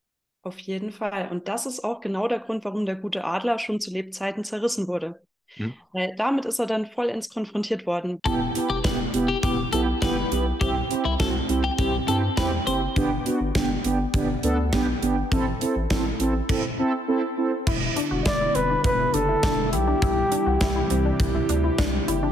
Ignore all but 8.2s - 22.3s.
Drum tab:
CC |--------|--------|--------|----x---|
HH |xxxxxxxx|xxxxxxxx|xxxxxxxx|xxxx----|
SD |--o---o-|--o---o-|--o---o-|--o-----|
BD |o-o-o-o-|o-o-o-o-|o-o-o-o-|o-o-o---|

CC |x-------|--------|
HH |-xxxxxxx|xxxxxxxx|
SD |--o---o-|--o---o-|
BD |o-o-o-o-|o-o-o-o-|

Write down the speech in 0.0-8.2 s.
Auf jeden Fall. Und das ist auch genau der Grund, warum der gute Adler schon zu Lebzeiten zerrissen wurde. Mhm. Weil damit ist er dann vollends konfrontiert worden.